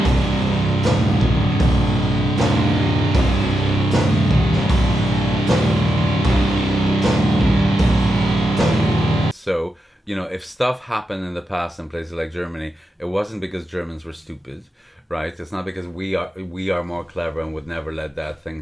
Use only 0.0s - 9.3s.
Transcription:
<<
  \new Staff \with { instrumentName = "Distorted electric guitar" } { \clef bass \time 4/4 \key c \minor \tempo 4 = 78 <c, g, c>1 | <c, g, c>1 | <c, g, c>1 | }
  \new Staff \with { instrumentName = "Distorted electric guitar" } { \clef bass \time 4/4 \key c \minor <c, g, c>4. <c, g, c>4. <c, g, c>4 | <c, g, c>4. <c, g, c>4. <c, g, c>4 | <c, g, c>4. <c, g, c>4. <c, g, c>4 | }
  \new Staff \with { instrumentName = "Fingered electric bass" } { \clef bass \time 4/4 \key c \minor c,,4 ees,,4 bes,,4 ees,,4 | c,,4 ees,,4 bes,,4 ees,,4 | c,,4 ees,,4 bes,,4 ees,,4 | }
  \new DrumStaff \with { instrumentName = "Drums" } \drummode { \time 4/4 <hho bd>4 <hho sn>8 bd8 <hho bd>4 <hho sn>4 | <hho bd>4 <hho sn>8 bd16 sn16 <hho bd>4 <hho sn>4 | <hho bd>4 <hho sn>8 bd8 <hho bd>4 <hho sn>4 | }
>>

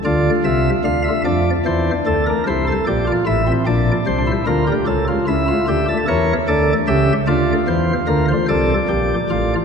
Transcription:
<<
  \new Staff \with { instrumentName = "Pipe organ" } { \time 12/8 \key d \minor \tempo 4. = 50 << { d''8 e''8 f''16 e''16 d''8 c''8 a'16 bes'16 c''8 d''8 e''8 d''8 c''8 bes'8 | a'8 e''4 cis''8 d''8 e''8 d''8 c''8 bes'16 c''16 d''4. | } \\ { f'4. d'4. e'16 a'16 g'16 f'16 e'16 c'16 d'8. e'16 f'16 g'16 | r16 f'16 e'16 f'16 g'16 a'16 bes'8 a'8 g'8 f'4. a'8 g'8 f'8 | } >> }
  \new Staff \with { instrumentName = "Pipe organ" } { \clef bass \time 12/8 \key d \minor <d, d>8 <c, c>8 <d, d>8 <f, f>8 <e, e>8 <d, d>8 <c, c>8 <bes,, bes,>8 <a,, a,>8 <bes,, bes,>8 <c, c>8 <d, d>8 | <cis, cis>8 <cis, cis>8 <d, d>8 <e, e>8 <d, d>8 <cis, cis>8 <d, d>8 <e, e>8 <d, d>8 <c, c>8 <bes,, bes,>8 <a,, a,>8 | }
>>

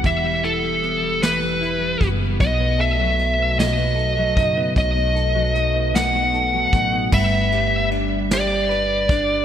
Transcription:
<<
  \new Staff \with { instrumentName = "Lead electric guitar" } { \time 6/8 \key g \major \tempo 4. = 51 e''8 a'4 b'4 r8 | dis''8 e''4 dis''4. | dis''4. fis''4. | e''4 r8 d''4. | }
  \new Staff \with { instrumentName = "Clean electric guitar" } { \time 6/8 \key g \major <e g b e'>16 g16 e'16 g16 b16 g16 e16 g16 e'16 g16 b16 g16 | b,16 b16 a'16 fis8 b16 b,16 b16 a'16 fis16 dis'16 b16 | b,16 b16 a'16 fis16 dis'16 b16 b,16 b16 a'16 fis16 dis'16 b16 | <g b'>8 g'8 d'8 g'8 b'8 d'8 | }
  \new Staff \with { instrumentName = "Steel-string acoustic guitar" } { \time 6/8 \key g \major r2. | fis16 a8 fis16 a16 dis'16 fis16 a16 dis'16 fis16 a16 dis'16 | fis16 a16 dis'16 fis16 a16 dis'16 fis16 a16 dis'16 fis16 a16 dis'16 | r2. | }
  \new Staff \with { instrumentName = "Upright bass" } { \clef bass \time 6/8 \key g \major e,,2~ e,,8 fis,,8 | b,,2~ b,,8 fis,,8 | b,,2~ b,,8 a,,8 | g,,2. | }
  \new DrumStaff \with { instrumentName = "Drums" } \drummode { \time 6/8 <hh bd>8 hh8 hh8 <hh sn>8 hh8 <hh bd>8 | <hh bd>8 hh8 hh8 <hh sn>8 hh8 <hh bd>8 | <hh bd>8 hh8 hh8 <hh sn>8 hh8 <hh bd>8 | <cymc bd>8 cymr8 cymr8 <cymr sn>8 cymr8 <bd cymr>8 | }
>>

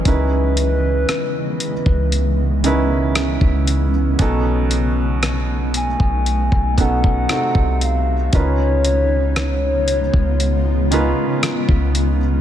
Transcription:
<<
  \new Staff \with { instrumentName = "Soft synth lead" } { \time 4/4 \key b \mixolydian \tempo 4 = 58 b'2~ b'8. r4 r16 | r4. gis''4 fis''4 eis''8 | cis''2. r4 | }
  \new Staff \with { instrumentName = "Felt piano" } { \time 4/4 \key b \mixolydian <cis cis' dis' e' b'>4. r4 <cis cis' dis' e' b'>4 r8 | <b, b cis' dis' a'>4. r4 <b, b cis' dis' a'>8 <c c' ees' ges' a'>4 | <cis cis' dis' eis' b'>4. r4 <cis cis' dis' eis' b'>4 r8 | }
  \new Staff \with { instrumentName = "Ambient pad" } { \time 4/4 \key b \mixolydian << { dis''2 cis'2 | dis'1 | eis'1 | } \\ { <cis e gis b>1 | a2. r4 | <cis gis b>1 | } >> }
  \new Staff \with { instrumentName = "808-style bass" } { \clef bass \time 4/4 \key b \mixolydian cis,4 r8. cis,4. cis,8. | b,,4.~ b,,16 b,,8 b,,8. r16 c,8. | cis,4.~ cis,16 cis,4 r8 cis,8. | }
  \new DrumStaff \with { instrumentName = "Drums" } \drummode { \time 4/4 <hh bd>8 hh8 <hh ss>8 hh16 bd16 hh8 hh8 <hh ss>16 bd16 hh8 | <hh bd>8 hh8 <hh ss>8 hh16 bd16 hh16 bd16 <hh bd>16 bd16 <hh ss>16 bd16 hh8 | <hh bd>8 hh8 <hh ss>8 hh16 bd16 hh8 hh8 <hh ss>16 bd16 hh8 | }
>>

